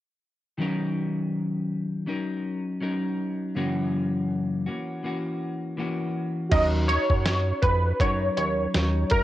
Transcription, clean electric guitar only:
0.58 2.07 D#3 medium
0.58 2.06 F#3 medium
0.58 2.07 C#4 medium
0.58 2.07 D#4 medium
0.58 2.09 A#4 medium
2.06 2.80 F#3 soft
2.06 2.81 C#4 medium
2.06 2.81 D#4 medium
2.06 2.83 A#4 medium
2.80 3.56 F#3 medium
2.80 3.56 C#4 medium
2.80 3.56 D#4 medium
2.80 3.56 A#4 medium
3.55 4.66 F#2 medium
3.55 4.67 C#3 medium
3.55 4.67 E3 medium
3.55 4.68 A#3 medium
3.55 4.67 C#4 medium
3.55 4.66 F#4 medium
4.66 5.02 E3 soft
4.66 5.03 A#3 soft
4.66 5.04 C#4 soft
4.66 5.04 F#4 soft
5.03 5.76 E3 medium
5.03 5.78 A#3 medium
5.03 5.79 C#4 medium
5.03 5.79 F#4 medium
5.77 6.52 E3 medium
5.77 6.52 A#3 medium
5.77 6.53 C#4 medium
5.77 6.53 F#4 medium
6.52 6.89 D#3 medium
6.52 6.89 F#3 medium
6.52 6.89 C#4 medium
6.52 6.89 D#4 medium
6.52 6.90 A#4 medium
6.90 8.00 C#4 soft
6.90 8.00 D#4 soft
8.00 8.74 F#3 medium
8.00 8.75 C#4 medium
8.00 8.75 D#4 medium
8.00 8.76 A#4 medium
8.74 9.23 F#3 medium
8.74 9.23 C#4 soft
8.74 9.23 D#4 medium
8.74 9.23 A#4 medium

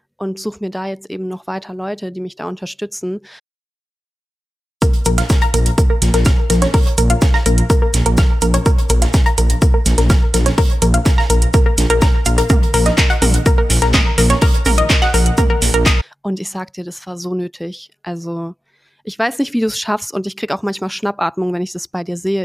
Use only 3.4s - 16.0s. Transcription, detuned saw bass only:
5.06 5.22 A#1 medium
5.54 5.70 A#1 loud
6.02 6.10 A#1 loud
6.14 6.30 A#1 medium
6.50 6.66 A#1 medium
6.98 7.14 A#1 loud
7.46 7.62 A#1 loud
7.94 8.02 A#1 loud
8.06 8.22 A#1 medium
8.42 8.58 A#1 loud
8.90 9.06 A#1 loud
9.38 9.54 A#1 medium
9.86 9.94 A#1 loud
9.98 10.14 A#1 medium
10.34 10.50 A#1 medium
10.82 10.98 A#1 loud
11.30 11.46 A#1 medium
11.78 11.86 A#1 loud
11.90 12.06 A#1 medium
12.26 12.42 A#1 medium
12.74 12.90 A#1 loud
13.22 13.38 A#1 medium
13.70 13.78 A#1 loud
13.82 13.98 A#1 medium
14.18 14.34 A#1 medium
14.66 14.82 A#1 loud
15.14 15.30 A#1 loud
15.62 15.70 A#1 loud
15.74 15.90 A#1 medium

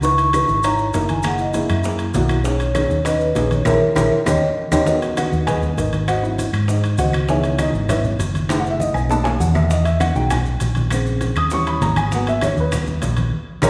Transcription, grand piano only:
0.02 0.24 D#4 medium
0.02 0.24 E4 medium
0.02 0.24 B4 medium
0.33 0.54 D#4 medium
0.33 0.54 E4 medium
0.33 0.55 B4 medium
0.64 0.85 D#4 medium
0.64 0.85 E4 medium
0.64 0.85 C#5 medium
0.93 1.14 D#4 medium
0.93 1.15 E4 medium
0.93 1.15 A#4 medium
1.23 1.44 A#3 medium
1.23 1.45 E4 medium
1.23 1.45 G#4 medium
1.53 1.75 A#3 medium
1.53 1.75 E4 medium
1.53 1.75 G#4 medium
1.84 2.05 A#3 medium
1.84 2.05 E4 medium
1.84 2.05 G#4 medium
2.14 2.35 A#3 medium
2.14 2.35 E4 medium
2.14 2.36 F#4 loud
2.44 2.66 C#4 medium
2.44 2.66 D#4 medium
2.44 2.66 G#4 medium
2.75 2.96 C#4 medium
2.75 2.96 D#4 medium
2.75 2.96 G#4 medium
3.05 3.26 C#4 medium
3.05 3.26 D#4 medium
3.05 3.26 B4 medium
3.36 3.57 C#4 medium
3.36 3.57 D#4 medium
3.36 3.57 G#4 loud
3.66 3.76 E4 loud
3.66 3.76 G#4 medium
3.66 3.76 A#4 loud
3.95 4.05 E4 loud
3.95 4.05 G#4 loud
3.95 4.05 A#4 loud
4.26 4.36 C#4 medium
4.26 4.36 D#4 medium
4.26 4.36 G4 medium
4.72 4.82 C#4 medium
4.72 4.82 D#4 medium
4.72 4.82 G4 medium
4.85 5.29 G#3 soft
4.85 5.29 B3 soft
4.85 5.15 D#4 medium
4.85 5.17 F#4 medium
4.85 5.15 A#4 medium
4.85 5.15 B4 medium
4.85 5.14 D#5 medium
5.17 5.46 F#4 medium
5.17 5.45 B4 medium
5.17 5.45 D#5 medium
5.17 5.45 F#5 medium
5.47 5.75 G#4 medium
5.47 5.75 B4 medium
5.47 5.76 D#5 medium
5.47 5.75 G#5 medium
5.78 6.06 D#4 medium
5.78 6.06 A#4 medium
5.78 6.06 B4 medium
5.78 6.06 D#5 medium
6.08 6.23 F#4 medium
6.08 6.22 C5 medium
6.08 6.22 D#5 medium
6.08 6.22 F#5 medium
6.22 6.43 F#3 medium
6.22 6.43 C4 soft
6.22 6.43 E4 medium
6.69 6.97 D#4 soft
6.69 6.97 G#4 soft
6.69 6.97 C5 soft
6.69 6.97 D#5 medium
6.99 7.27 F#4 medium
6.99 7.27 C5 medium
6.99 7.27 D#5 medium
6.99 7.27 F#5 medium
7.29 8.46 D#3 medium
7.29 8.46 E3 medium
7.29 8.46 B3 medium
7.29 7.58 G#4 medium
7.29 7.58 C#5 medium
7.29 7.58 E5 medium
7.29 7.57 G#5 loud
7.59 7.87 D#4 medium
7.59 7.87 D#5 medium
7.89 7.99 E4 medium
7.89 7.99 B4 medium
7.89 7.98 C#5 medium
7.89 7.98 E5 medium
8.49 8.93 G#3 medium
8.49 8.93 A3 medium
8.49 8.93 E4 medium
8.60 8.70 F#5 medium
8.70 8.80 E5 medium
8.80 8.95 D#5 medium
8.94 9.09 G#5 medium
9.09 9.30 A3 medium
9.09 9.30 C#4 soft
9.09 9.30 D#4 medium
9.09 9.25 A5 loud
9.24 9.39 G#5 loud
9.40 9.55 F#5 medium
9.54 9.69 E5 medium
9.69 9.85 D#5 medium
9.85 10.00 E5 medium
10.00 10.15 F#5 loud
10.15 10.36 F#3 medium
10.15 10.36 G#3 medium
10.15 10.36 D#4 medium
10.15 10.31 G5 medium
10.31 10.40 G#5 medium
10.91 11.49 C#3 medium
10.91 11.49 G#3 soft
10.91 11.49 C4 medium
11.38 11.52 D#6 loud
11.52 11.95 E3 medium
11.52 11.95 G3 soft
11.52 11.96 C#4 medium
11.52 11.67 C#6 loud
11.67 11.82 B5 loud
11.82 11.97 A#5 medium
11.97 12.12 G#5 loud
12.13 12.33 F#3 medium
12.13 12.33 A#3 soft
12.13 12.34 B3 medium
12.13 12.28 F#5 medium
12.28 12.43 E5 loud
12.44 12.58 C#5 medium
12.60 13.30 B4 medium
13.63 13.69 G#4 loud
13.63 13.69 A#4 loud
13.63 13.69 C#5 loud

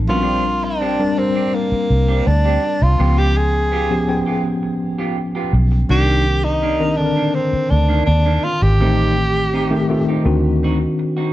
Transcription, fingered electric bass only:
0.09 1.32 A#1 medium
1.72 muted fingered electric bass stroke soft
1.90 2.20 C2 medium
2.27 2.57 D2 medium
2.82 2.97 C2 medium
3.00 4.23 C#2 medium
5.53 5.83 B1 medium
5.90 7.13 C2 medium
7.53 muted fingered electric bass stroke soft
7.71 8.01 D2 medium
8.07 8.37 D#2 medium
8.62 8.80 G#1 medium
8.80 10.03 A1 medium
10.26 10.85 D2 medium

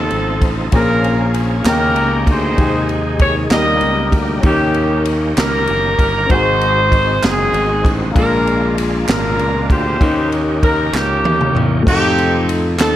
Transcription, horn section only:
0.00 0.70 C4 medium
0.00 0.70 D#4 medium
0.00 0.51 A4 loud
0.75 1.63 C#4 medium
0.75 1.63 F4 medium
0.75 1.32 A#4 medium
1.67 2.56 C#4 medium
1.67 2.56 G4 medium
1.67 2.24 A#4 loud
2.30 3.18 D#4 medium
2.30 3.18 G#4 medium
2.30 2.91 C5 loud
3.22 3.35 C#5 medium
3.53 4.41 G4 medium
3.53 4.41 A#4 medium
3.53 4.18 D#5 loud
4.46 5.34 A#3 medium
4.46 5.34 C#4 medium
4.46 5.03 G4 medium
5.40 6.27 C#4 medium
5.40 6.27 G4 medium
5.40 6.27 A#4 loud
6.31 7.20 D#4 medium
6.31 7.20 F#4 medium
6.31 7.23 C5 loud
7.25 8.13 C4 medium
7.25 8.13 D#4 medium
7.25 7.93 G#4 loud
8.18 9.05 D4 medium
8.18 9.05 F4 medium
8.18 8.74 A#4 loud
9.10 9.98 D4 medium
9.10 9.98 F4 medium
9.10 9.67 A#4 medium
9.71 10.47 G4 medium
9.71 10.32 C5 loud
10.64 10.92 A#4 medium
10.95 11.83 A#3 medium
10.95 11.83 C#4 medium
10.95 11.64 G4 loud
11.88 12.76 C4 medium
11.88 12.76 D#4 medium
11.88 12.45 G4 loud
12.81 12.96 C4 medium
12.81 12.96 D#4 medium
12.81 12.96 A4 loud

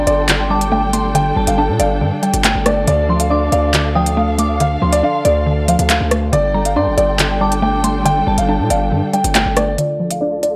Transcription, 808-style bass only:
0.07 1.33 G1 loud
1.37 1.47 G1 loud
1.47 1.70 G1 loud
1.69 1.79 A#2 loud
1.80 2.03 G1 loud
2.01 2.12 G2 loud
2.34 2.54 G1 loud
2.55 2.86 G1 loud
2.88 3.50 D2 loud
3.52 4.78 D2 loud
4.82 5.03 D2 loud
5.25 5.77 D2 loud
5.79 6.00 D2 loud
6.01 6.32 D2 loud
6.33 6.78 G1 loud
6.76 6.88 G2 loud
6.87 6.97 G1 loud
6.98 8.23 G1 loud
8.27 8.37 G1 loud
8.38 8.61 G1 loud
8.60 8.70 A#2 loud
8.70 8.93 G1 loud
8.92 9.02 G2 loud
9.24 9.45 G1 loud
9.46 9.77 G1 loud

